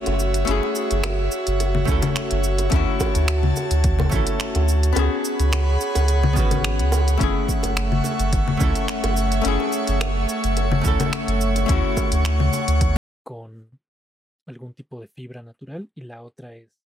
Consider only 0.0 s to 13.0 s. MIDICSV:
0, 0, Header, 1, 6, 480
1, 0, Start_track
1, 0, Key_signature, 3, "minor"
1, 0, Tempo, 560748
1, 408, Time_signature, 4, 2, 24, 8
1, 11102, End_track
2, 0, Start_track
2, 0, Title_t, "Synth texture"
2, 0, Program_c, 0, 99
2, 6172, Note_on_c, 0, 85, 79
2, 6177, Note_on_c, 0, 73, 86
2, 11102, Note_off_c, 0, 73, 0
2, 11102, Note_off_c, 0, 85, 0
2, 11102, End_track
3, 0, Start_track
3, 0, Title_t, "Analog synth pad"
3, 0, Program_c, 1, 89
3, 0, Note_on_c, 1, 66, 88
3, 0, Note_on_c, 1, 73, 82
3, 0, Note_on_c, 1, 76, 82
3, 2294, Note_off_c, 1, 76, 0
3, 2330, Note_on_c, 1, 81, 101
3, 4212, Note_off_c, 1, 66, 0
3, 4213, Note_off_c, 1, 73, 0
3, 4230, Note_off_c, 1, 81, 0
3, 4241, Note_on_c, 1, 78, 85
3, 4242, Note_on_c, 1, 83, 93
3, 4244, Note_on_c, 1, 68, 88
3, 4246, Note_on_c, 1, 73, 81
3, 6146, Note_off_c, 1, 83, 0
3, 6147, Note_off_c, 1, 68, 0
3, 6148, Note_off_c, 1, 73, 0
3, 6159, Note_on_c, 1, 57, 82
3, 6160, Note_on_c, 1, 85, 97
3, 6161, Note_on_c, 1, 76, 83
3, 9969, Note_off_c, 1, 85, 0
3, 9970, Note_off_c, 1, 76, 0
3, 9970, Note_off_c, 1, 78, 0
3, 10005, Note_on_c, 1, 78, 84
3, 10008, Note_on_c, 1, 85, 98
3, 11102, Note_off_c, 1, 57, 0
3, 11102, Note_off_c, 1, 78, 0
3, 11102, Note_off_c, 1, 85, 0
3, 11102, End_track
4, 0, Start_track
4, 0, Title_t, "Hollow-body jazz guitar"
4, 0, Program_c, 2, 26
4, 0, Note_on_c, 2, 57, 90
4, 0, Note_on_c, 2, 61, 77
4, 0, Note_on_c, 2, 64, 76
4, 0, Note_on_c, 2, 69, 94
4, 369, Note_off_c, 2, 57, 0
4, 378, Note_off_c, 2, 61, 0
4, 384, Note_on_c, 2, 57, 95
4, 385, Note_off_c, 2, 64, 0
4, 394, Note_off_c, 2, 69, 0
4, 400, Note_on_c, 2, 61, 83
4, 416, Note_on_c, 2, 64, 81
4, 435, Note_on_c, 2, 68, 107
4, 1569, Note_off_c, 2, 57, 0
4, 1577, Note_off_c, 2, 61, 0
4, 1585, Note_off_c, 2, 64, 0
4, 1586, Note_on_c, 2, 57, 87
4, 1595, Note_off_c, 2, 68, 0
4, 1604, Note_on_c, 2, 61, 81
4, 1619, Note_on_c, 2, 64, 79
4, 1638, Note_on_c, 2, 69, 89
4, 2290, Note_off_c, 2, 57, 0
4, 2299, Note_off_c, 2, 61, 0
4, 2306, Note_off_c, 2, 64, 0
4, 2309, Note_on_c, 2, 57, 94
4, 2316, Note_off_c, 2, 69, 0
4, 2324, Note_on_c, 2, 61, 88
4, 2344, Note_on_c, 2, 64, 89
4, 2359, Note_on_c, 2, 66, 97
4, 3492, Note_off_c, 2, 57, 0
4, 3499, Note_off_c, 2, 61, 0
4, 3505, Note_on_c, 2, 57, 81
4, 3509, Note_off_c, 2, 64, 0
4, 3517, Note_off_c, 2, 66, 0
4, 3522, Note_on_c, 2, 61, 81
4, 3538, Note_on_c, 2, 64, 78
4, 3557, Note_on_c, 2, 69, 93
4, 4210, Note_off_c, 2, 57, 0
4, 4216, Note_on_c, 2, 59, 86
4, 4218, Note_off_c, 2, 61, 0
4, 4226, Note_off_c, 2, 64, 0
4, 4236, Note_off_c, 2, 69, 0
4, 4236, Note_on_c, 2, 61, 84
4, 4253, Note_on_c, 2, 66, 83
4, 4270, Note_on_c, 2, 68, 96
4, 5405, Note_off_c, 2, 59, 0
4, 5415, Note_off_c, 2, 61, 0
4, 5420, Note_on_c, 2, 59, 83
4, 5424, Note_off_c, 2, 66, 0
4, 5432, Note_off_c, 2, 68, 0
4, 5440, Note_on_c, 2, 61, 81
4, 5456, Note_on_c, 2, 66, 80
4, 5473, Note_on_c, 2, 71, 94
4, 6127, Note_off_c, 2, 59, 0
4, 6137, Note_off_c, 2, 61, 0
4, 6142, Note_on_c, 2, 57, 90
4, 6145, Note_off_c, 2, 66, 0
4, 6154, Note_off_c, 2, 71, 0
4, 6156, Note_on_c, 2, 61, 84
4, 6175, Note_on_c, 2, 64, 85
4, 6191, Note_on_c, 2, 68, 101
4, 7328, Note_off_c, 2, 57, 0
4, 7335, Note_off_c, 2, 61, 0
4, 7339, Note_on_c, 2, 57, 84
4, 7345, Note_off_c, 2, 64, 0
4, 7353, Note_off_c, 2, 68, 0
4, 7356, Note_on_c, 2, 61, 78
4, 7374, Note_on_c, 2, 64, 75
4, 7390, Note_on_c, 2, 69, 90
4, 8047, Note_off_c, 2, 57, 0
4, 8055, Note_off_c, 2, 61, 0
4, 8059, Note_on_c, 2, 57, 97
4, 8064, Note_off_c, 2, 64, 0
4, 8072, Note_off_c, 2, 69, 0
4, 8077, Note_on_c, 2, 61, 84
4, 8096, Note_on_c, 2, 64, 87
4, 8113, Note_on_c, 2, 68, 102
4, 9247, Note_off_c, 2, 57, 0
4, 9256, Note_off_c, 2, 61, 0
4, 9257, Note_on_c, 2, 57, 87
4, 9265, Note_off_c, 2, 64, 0
4, 9274, Note_off_c, 2, 68, 0
4, 9275, Note_on_c, 2, 61, 77
4, 9291, Note_on_c, 2, 64, 78
4, 9307, Note_on_c, 2, 69, 93
4, 9966, Note_off_c, 2, 57, 0
4, 9975, Note_off_c, 2, 61, 0
4, 9981, Note_on_c, 2, 57, 94
4, 9982, Note_off_c, 2, 64, 0
4, 9991, Note_off_c, 2, 69, 0
4, 9998, Note_on_c, 2, 61, 83
4, 10015, Note_on_c, 2, 64, 86
4, 10030, Note_on_c, 2, 66, 104
4, 11102, Note_off_c, 2, 57, 0
4, 11102, Note_off_c, 2, 61, 0
4, 11102, Note_off_c, 2, 64, 0
4, 11102, Note_off_c, 2, 66, 0
4, 11102, End_track
5, 0, Start_track
5, 0, Title_t, "Sub bass"
5, 0, Program_c, 3, 38
5, 56, Note_on_c, 3, 30, 96
5, 378, Note_off_c, 3, 30, 0
5, 409, Note_on_c, 3, 30, 102
5, 515, Note_off_c, 3, 30, 0
5, 779, Note_on_c, 3, 30, 88
5, 1100, Note_off_c, 3, 30, 0
5, 1258, Note_on_c, 3, 30, 88
5, 1579, Note_off_c, 3, 30, 0
5, 1610, Note_on_c, 3, 37, 96
5, 1716, Note_off_c, 3, 37, 0
5, 1979, Note_on_c, 3, 30, 95
5, 2299, Note_off_c, 3, 30, 0
5, 2328, Note_on_c, 3, 38, 108
5, 2435, Note_off_c, 3, 38, 0
5, 2698, Note_on_c, 3, 38, 84
5, 3019, Note_off_c, 3, 38, 0
5, 3172, Note_on_c, 3, 38, 90
5, 3496, Note_off_c, 3, 38, 0
5, 3529, Note_on_c, 3, 33, 94
5, 3635, Note_off_c, 3, 33, 0
5, 3895, Note_on_c, 3, 38, 93
5, 4218, Note_off_c, 3, 38, 0
5, 4244, Note_on_c, 3, 37, 109
5, 4353, Note_off_c, 3, 37, 0
5, 4616, Note_on_c, 3, 37, 91
5, 4938, Note_off_c, 3, 37, 0
5, 5097, Note_on_c, 3, 37, 91
5, 5448, Note_on_c, 3, 32, 93
5, 5461, Note_off_c, 3, 37, 0
5, 5816, Note_on_c, 3, 37, 91
5, 5829, Note_off_c, 3, 32, 0
5, 6138, Note_off_c, 3, 37, 0
5, 6168, Note_on_c, 3, 30, 105
5, 6275, Note_off_c, 3, 30, 0
5, 6538, Note_on_c, 3, 30, 89
5, 6859, Note_off_c, 3, 30, 0
5, 7011, Note_on_c, 3, 30, 91
5, 7336, Note_off_c, 3, 30, 0
5, 7368, Note_on_c, 3, 37, 102
5, 7475, Note_off_c, 3, 37, 0
5, 7733, Note_on_c, 3, 30, 98
5, 8056, Note_off_c, 3, 30, 0
5, 8088, Note_on_c, 3, 30, 113
5, 8195, Note_off_c, 3, 30, 0
5, 8458, Note_on_c, 3, 30, 87
5, 8779, Note_off_c, 3, 30, 0
5, 8935, Note_on_c, 3, 30, 89
5, 9257, Note_off_c, 3, 30, 0
5, 9288, Note_on_c, 3, 37, 101
5, 9395, Note_off_c, 3, 37, 0
5, 9651, Note_on_c, 3, 30, 101
5, 9975, Note_off_c, 3, 30, 0
5, 10006, Note_on_c, 3, 38, 115
5, 10114, Note_off_c, 3, 38, 0
5, 10372, Note_on_c, 3, 38, 88
5, 10696, Note_off_c, 3, 38, 0
5, 10850, Note_on_c, 3, 38, 92
5, 11102, Note_off_c, 3, 38, 0
5, 11102, End_track
6, 0, Start_track
6, 0, Title_t, "Drums"
6, 53, Note_on_c, 9, 42, 54
6, 57, Note_on_c, 9, 60, 76
6, 139, Note_off_c, 9, 42, 0
6, 143, Note_off_c, 9, 60, 0
6, 167, Note_on_c, 9, 82, 75
6, 253, Note_off_c, 9, 82, 0
6, 294, Note_on_c, 9, 42, 47
6, 295, Note_on_c, 9, 82, 42
6, 379, Note_off_c, 9, 42, 0
6, 380, Note_off_c, 9, 82, 0
6, 406, Note_on_c, 9, 42, 56
6, 407, Note_on_c, 9, 82, 37
6, 492, Note_off_c, 9, 42, 0
6, 493, Note_off_c, 9, 82, 0
6, 540, Note_on_c, 9, 60, 51
6, 625, Note_off_c, 9, 60, 0
6, 645, Note_on_c, 9, 82, 84
6, 731, Note_off_c, 9, 82, 0
6, 776, Note_on_c, 9, 42, 43
6, 778, Note_on_c, 9, 82, 45
6, 862, Note_off_c, 9, 42, 0
6, 863, Note_off_c, 9, 82, 0
6, 886, Note_on_c, 9, 26, 112
6, 886, Note_on_c, 9, 42, 56
6, 887, Note_on_c, 9, 60, 81
6, 888, Note_on_c, 9, 82, 35
6, 972, Note_off_c, 9, 26, 0
6, 972, Note_off_c, 9, 42, 0
6, 972, Note_off_c, 9, 60, 0
6, 973, Note_off_c, 9, 82, 0
6, 1127, Note_on_c, 9, 82, 78
6, 1213, Note_off_c, 9, 82, 0
6, 1256, Note_on_c, 9, 42, 45
6, 1257, Note_on_c, 9, 82, 46
6, 1342, Note_off_c, 9, 42, 0
6, 1343, Note_off_c, 9, 82, 0
6, 1371, Note_on_c, 9, 42, 54
6, 1372, Note_on_c, 9, 60, 53
6, 1372, Note_on_c, 9, 82, 34
6, 1456, Note_off_c, 9, 42, 0
6, 1457, Note_off_c, 9, 82, 0
6, 1458, Note_off_c, 9, 60, 0
6, 1496, Note_on_c, 9, 64, 74
6, 1581, Note_off_c, 9, 64, 0
6, 1607, Note_on_c, 9, 82, 87
6, 1608, Note_on_c, 9, 36, 103
6, 1693, Note_off_c, 9, 82, 0
6, 1694, Note_off_c, 9, 36, 0
6, 1731, Note_on_c, 9, 60, 81
6, 1733, Note_on_c, 9, 42, 47
6, 1733, Note_on_c, 9, 64, 73
6, 1735, Note_on_c, 9, 82, 46
6, 1817, Note_off_c, 9, 60, 0
6, 1819, Note_off_c, 9, 42, 0
6, 1819, Note_off_c, 9, 64, 0
6, 1820, Note_off_c, 9, 82, 0
6, 1847, Note_on_c, 9, 26, 101
6, 1847, Note_on_c, 9, 42, 53
6, 1848, Note_on_c, 9, 82, 33
6, 1933, Note_off_c, 9, 26, 0
6, 1933, Note_off_c, 9, 42, 0
6, 1934, Note_off_c, 9, 82, 0
6, 1975, Note_on_c, 9, 42, 53
6, 2060, Note_off_c, 9, 42, 0
6, 2087, Note_on_c, 9, 82, 78
6, 2172, Note_off_c, 9, 82, 0
6, 2213, Note_on_c, 9, 42, 43
6, 2214, Note_on_c, 9, 82, 44
6, 2216, Note_on_c, 9, 60, 53
6, 2298, Note_off_c, 9, 42, 0
6, 2299, Note_off_c, 9, 82, 0
6, 2302, Note_off_c, 9, 60, 0
6, 2327, Note_on_c, 9, 42, 56
6, 2328, Note_on_c, 9, 82, 36
6, 2329, Note_on_c, 9, 36, 123
6, 2412, Note_off_c, 9, 42, 0
6, 2413, Note_off_c, 9, 82, 0
6, 2415, Note_off_c, 9, 36, 0
6, 2568, Note_on_c, 9, 82, 81
6, 2569, Note_on_c, 9, 36, 63
6, 2573, Note_on_c, 9, 60, 90
6, 2654, Note_off_c, 9, 36, 0
6, 2654, Note_off_c, 9, 82, 0
6, 2658, Note_off_c, 9, 60, 0
6, 2697, Note_on_c, 9, 42, 44
6, 2698, Note_on_c, 9, 82, 46
6, 2782, Note_off_c, 9, 42, 0
6, 2783, Note_off_c, 9, 82, 0
6, 2808, Note_on_c, 9, 26, 102
6, 2808, Note_on_c, 9, 42, 54
6, 2809, Note_on_c, 9, 82, 34
6, 2893, Note_off_c, 9, 26, 0
6, 2893, Note_off_c, 9, 42, 0
6, 2895, Note_off_c, 9, 82, 0
6, 2937, Note_on_c, 9, 64, 60
6, 3023, Note_off_c, 9, 64, 0
6, 3049, Note_on_c, 9, 82, 82
6, 3056, Note_on_c, 9, 60, 52
6, 3134, Note_off_c, 9, 82, 0
6, 3141, Note_off_c, 9, 60, 0
6, 3175, Note_on_c, 9, 42, 45
6, 3176, Note_on_c, 9, 82, 46
6, 3261, Note_off_c, 9, 42, 0
6, 3262, Note_off_c, 9, 82, 0
6, 3286, Note_on_c, 9, 42, 53
6, 3287, Note_on_c, 9, 82, 34
6, 3289, Note_on_c, 9, 36, 111
6, 3371, Note_off_c, 9, 42, 0
6, 3372, Note_off_c, 9, 82, 0
6, 3374, Note_off_c, 9, 36, 0
6, 3413, Note_on_c, 9, 64, 75
6, 3420, Note_on_c, 9, 60, 74
6, 3498, Note_off_c, 9, 64, 0
6, 3506, Note_off_c, 9, 60, 0
6, 3525, Note_on_c, 9, 82, 80
6, 3529, Note_on_c, 9, 36, 110
6, 3611, Note_off_c, 9, 82, 0
6, 3614, Note_off_c, 9, 36, 0
6, 3652, Note_on_c, 9, 42, 45
6, 3653, Note_on_c, 9, 82, 47
6, 3737, Note_off_c, 9, 42, 0
6, 3739, Note_off_c, 9, 82, 0
6, 3765, Note_on_c, 9, 26, 107
6, 3765, Note_on_c, 9, 42, 56
6, 3766, Note_on_c, 9, 82, 34
6, 3850, Note_off_c, 9, 26, 0
6, 3850, Note_off_c, 9, 42, 0
6, 3851, Note_off_c, 9, 82, 0
6, 3894, Note_on_c, 9, 42, 49
6, 3900, Note_on_c, 9, 60, 57
6, 3980, Note_off_c, 9, 42, 0
6, 3986, Note_off_c, 9, 60, 0
6, 4010, Note_on_c, 9, 82, 80
6, 4095, Note_off_c, 9, 82, 0
6, 4138, Note_on_c, 9, 42, 44
6, 4139, Note_on_c, 9, 82, 45
6, 4223, Note_off_c, 9, 42, 0
6, 4224, Note_off_c, 9, 82, 0
6, 4247, Note_on_c, 9, 60, 83
6, 4250, Note_on_c, 9, 42, 50
6, 4251, Note_on_c, 9, 82, 35
6, 4333, Note_off_c, 9, 60, 0
6, 4336, Note_off_c, 9, 42, 0
6, 4337, Note_off_c, 9, 82, 0
6, 4492, Note_on_c, 9, 82, 83
6, 4578, Note_off_c, 9, 82, 0
6, 4619, Note_on_c, 9, 42, 40
6, 4620, Note_on_c, 9, 82, 46
6, 4704, Note_off_c, 9, 42, 0
6, 4705, Note_off_c, 9, 82, 0
6, 4725, Note_on_c, 9, 60, 49
6, 4731, Note_on_c, 9, 26, 102
6, 4731, Note_on_c, 9, 42, 55
6, 4732, Note_on_c, 9, 82, 35
6, 4811, Note_off_c, 9, 60, 0
6, 4816, Note_off_c, 9, 26, 0
6, 4816, Note_off_c, 9, 42, 0
6, 4817, Note_off_c, 9, 82, 0
6, 4972, Note_on_c, 9, 82, 83
6, 5057, Note_off_c, 9, 82, 0
6, 5095, Note_on_c, 9, 60, 81
6, 5099, Note_on_c, 9, 42, 40
6, 5100, Note_on_c, 9, 82, 47
6, 5181, Note_off_c, 9, 60, 0
6, 5184, Note_off_c, 9, 42, 0
6, 5186, Note_off_c, 9, 82, 0
6, 5207, Note_on_c, 9, 42, 52
6, 5208, Note_on_c, 9, 82, 33
6, 5293, Note_off_c, 9, 42, 0
6, 5294, Note_off_c, 9, 82, 0
6, 5337, Note_on_c, 9, 64, 76
6, 5423, Note_off_c, 9, 64, 0
6, 5447, Note_on_c, 9, 36, 110
6, 5449, Note_on_c, 9, 82, 81
6, 5532, Note_off_c, 9, 36, 0
6, 5535, Note_off_c, 9, 82, 0
6, 5572, Note_on_c, 9, 60, 55
6, 5574, Note_on_c, 9, 42, 43
6, 5574, Note_on_c, 9, 64, 70
6, 5576, Note_on_c, 9, 82, 46
6, 5658, Note_off_c, 9, 60, 0
6, 5660, Note_off_c, 9, 42, 0
6, 5660, Note_off_c, 9, 64, 0
6, 5661, Note_off_c, 9, 82, 0
6, 5688, Note_on_c, 9, 26, 96
6, 5688, Note_on_c, 9, 42, 51
6, 5689, Note_on_c, 9, 82, 34
6, 5773, Note_off_c, 9, 26, 0
6, 5773, Note_off_c, 9, 42, 0
6, 5774, Note_off_c, 9, 82, 0
6, 5816, Note_on_c, 9, 42, 49
6, 5902, Note_off_c, 9, 42, 0
6, 5924, Note_on_c, 9, 60, 88
6, 5930, Note_on_c, 9, 82, 77
6, 6010, Note_off_c, 9, 60, 0
6, 6016, Note_off_c, 9, 82, 0
6, 6059, Note_on_c, 9, 42, 42
6, 6060, Note_on_c, 9, 82, 47
6, 6144, Note_off_c, 9, 42, 0
6, 6145, Note_off_c, 9, 82, 0
6, 6167, Note_on_c, 9, 36, 116
6, 6172, Note_on_c, 9, 42, 56
6, 6173, Note_on_c, 9, 82, 34
6, 6252, Note_off_c, 9, 36, 0
6, 6258, Note_off_c, 9, 42, 0
6, 6259, Note_off_c, 9, 82, 0
6, 6407, Note_on_c, 9, 36, 62
6, 6412, Note_on_c, 9, 82, 76
6, 6493, Note_off_c, 9, 36, 0
6, 6497, Note_off_c, 9, 82, 0
6, 6531, Note_on_c, 9, 60, 57
6, 6537, Note_on_c, 9, 42, 43
6, 6538, Note_on_c, 9, 82, 45
6, 6617, Note_off_c, 9, 60, 0
6, 6623, Note_off_c, 9, 42, 0
6, 6624, Note_off_c, 9, 82, 0
6, 6650, Note_on_c, 9, 26, 94
6, 6650, Note_on_c, 9, 42, 52
6, 6651, Note_on_c, 9, 82, 34
6, 6735, Note_off_c, 9, 26, 0
6, 6735, Note_off_c, 9, 42, 0
6, 6737, Note_off_c, 9, 82, 0
6, 6779, Note_on_c, 9, 64, 62
6, 6864, Note_off_c, 9, 64, 0
6, 6882, Note_on_c, 9, 60, 76
6, 6890, Note_on_c, 9, 82, 77
6, 6968, Note_off_c, 9, 60, 0
6, 6975, Note_off_c, 9, 82, 0
6, 7015, Note_on_c, 9, 42, 42
6, 7016, Note_on_c, 9, 82, 45
6, 7101, Note_off_c, 9, 42, 0
6, 7102, Note_off_c, 9, 82, 0
6, 7127, Note_on_c, 9, 42, 55
6, 7128, Note_on_c, 9, 36, 104
6, 7129, Note_on_c, 9, 82, 34
6, 7213, Note_off_c, 9, 42, 0
6, 7214, Note_off_c, 9, 36, 0
6, 7214, Note_off_c, 9, 82, 0
6, 7256, Note_on_c, 9, 64, 81
6, 7342, Note_off_c, 9, 64, 0
6, 7365, Note_on_c, 9, 82, 80
6, 7368, Note_on_c, 9, 36, 108
6, 7371, Note_on_c, 9, 60, 56
6, 7451, Note_off_c, 9, 82, 0
6, 7453, Note_off_c, 9, 36, 0
6, 7457, Note_off_c, 9, 60, 0
6, 7494, Note_on_c, 9, 42, 40
6, 7495, Note_on_c, 9, 82, 43
6, 7580, Note_off_c, 9, 42, 0
6, 7581, Note_off_c, 9, 82, 0
6, 7604, Note_on_c, 9, 26, 91
6, 7604, Note_on_c, 9, 42, 55
6, 7605, Note_on_c, 9, 82, 32
6, 7690, Note_off_c, 9, 26, 0
6, 7690, Note_off_c, 9, 42, 0
6, 7691, Note_off_c, 9, 82, 0
6, 7736, Note_on_c, 9, 42, 50
6, 7736, Note_on_c, 9, 60, 79
6, 7822, Note_off_c, 9, 42, 0
6, 7822, Note_off_c, 9, 60, 0
6, 7848, Note_on_c, 9, 82, 77
6, 7933, Note_off_c, 9, 82, 0
6, 7976, Note_on_c, 9, 42, 41
6, 7977, Note_on_c, 9, 82, 44
6, 8061, Note_off_c, 9, 42, 0
6, 8063, Note_off_c, 9, 82, 0
6, 8087, Note_on_c, 9, 42, 58
6, 8088, Note_on_c, 9, 82, 31
6, 8173, Note_off_c, 9, 42, 0
6, 8174, Note_off_c, 9, 82, 0
6, 8218, Note_on_c, 9, 60, 53
6, 8304, Note_off_c, 9, 60, 0
6, 8325, Note_on_c, 9, 82, 78
6, 8410, Note_off_c, 9, 82, 0
6, 8453, Note_on_c, 9, 42, 45
6, 8454, Note_on_c, 9, 82, 41
6, 8539, Note_off_c, 9, 42, 0
6, 8540, Note_off_c, 9, 82, 0
6, 8567, Note_on_c, 9, 60, 76
6, 8569, Note_on_c, 9, 26, 90
6, 8569, Note_on_c, 9, 42, 57
6, 8570, Note_on_c, 9, 82, 33
6, 8653, Note_off_c, 9, 60, 0
6, 8654, Note_off_c, 9, 26, 0
6, 8654, Note_off_c, 9, 42, 0
6, 8655, Note_off_c, 9, 82, 0
6, 8808, Note_on_c, 9, 82, 82
6, 8894, Note_off_c, 9, 82, 0
6, 8935, Note_on_c, 9, 42, 44
6, 8936, Note_on_c, 9, 82, 42
6, 9020, Note_off_c, 9, 42, 0
6, 9021, Note_off_c, 9, 82, 0
6, 9046, Note_on_c, 9, 42, 54
6, 9047, Note_on_c, 9, 82, 31
6, 9050, Note_on_c, 9, 60, 50
6, 9131, Note_off_c, 9, 42, 0
6, 9132, Note_off_c, 9, 82, 0
6, 9135, Note_off_c, 9, 60, 0
6, 9173, Note_on_c, 9, 64, 78
6, 9258, Note_off_c, 9, 64, 0
6, 9284, Note_on_c, 9, 82, 78
6, 9288, Note_on_c, 9, 36, 99
6, 9370, Note_off_c, 9, 82, 0
6, 9374, Note_off_c, 9, 36, 0
6, 9414, Note_on_c, 9, 42, 43
6, 9414, Note_on_c, 9, 64, 78
6, 9415, Note_on_c, 9, 82, 44
6, 9420, Note_on_c, 9, 60, 78
6, 9500, Note_off_c, 9, 42, 0
6, 9500, Note_off_c, 9, 64, 0
6, 9501, Note_off_c, 9, 82, 0
6, 9506, Note_off_c, 9, 60, 0
6, 9526, Note_on_c, 9, 26, 91
6, 9526, Note_on_c, 9, 42, 52
6, 9527, Note_on_c, 9, 82, 33
6, 9611, Note_off_c, 9, 26, 0
6, 9611, Note_off_c, 9, 42, 0
6, 9612, Note_off_c, 9, 82, 0
6, 9658, Note_on_c, 9, 42, 49
6, 9743, Note_off_c, 9, 42, 0
6, 9767, Note_on_c, 9, 82, 79
6, 9853, Note_off_c, 9, 82, 0
6, 9894, Note_on_c, 9, 60, 53
6, 9896, Note_on_c, 9, 42, 42
6, 9897, Note_on_c, 9, 82, 41
6, 9979, Note_off_c, 9, 60, 0
6, 9981, Note_off_c, 9, 42, 0
6, 9982, Note_off_c, 9, 82, 0
6, 10007, Note_on_c, 9, 36, 108
6, 10009, Note_on_c, 9, 42, 60
6, 10010, Note_on_c, 9, 82, 33
6, 10093, Note_off_c, 9, 36, 0
6, 10094, Note_off_c, 9, 42, 0
6, 10095, Note_off_c, 9, 82, 0
6, 10245, Note_on_c, 9, 60, 75
6, 10247, Note_on_c, 9, 36, 59
6, 10248, Note_on_c, 9, 82, 73
6, 10331, Note_off_c, 9, 60, 0
6, 10333, Note_off_c, 9, 36, 0
6, 10333, Note_off_c, 9, 82, 0
6, 10373, Note_on_c, 9, 42, 50
6, 10374, Note_on_c, 9, 82, 42
6, 10459, Note_off_c, 9, 42, 0
6, 10460, Note_off_c, 9, 82, 0
6, 10486, Note_on_c, 9, 26, 102
6, 10486, Note_on_c, 9, 42, 54
6, 10487, Note_on_c, 9, 82, 31
6, 10572, Note_off_c, 9, 26, 0
6, 10572, Note_off_c, 9, 42, 0
6, 10573, Note_off_c, 9, 82, 0
6, 10614, Note_on_c, 9, 64, 65
6, 10700, Note_off_c, 9, 64, 0
6, 10727, Note_on_c, 9, 82, 76
6, 10731, Note_on_c, 9, 60, 55
6, 10812, Note_off_c, 9, 82, 0
6, 10816, Note_off_c, 9, 60, 0
6, 10854, Note_on_c, 9, 42, 48
6, 10855, Note_on_c, 9, 82, 42
6, 10940, Note_off_c, 9, 42, 0
6, 10941, Note_off_c, 9, 82, 0
6, 10966, Note_on_c, 9, 42, 58
6, 10967, Note_on_c, 9, 36, 97
6, 10967, Note_on_c, 9, 82, 33
6, 11051, Note_off_c, 9, 42, 0
6, 11052, Note_off_c, 9, 36, 0
6, 11052, Note_off_c, 9, 82, 0
6, 11102, End_track
0, 0, End_of_file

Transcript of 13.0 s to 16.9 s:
con algún tipo de fibra natural y la otra es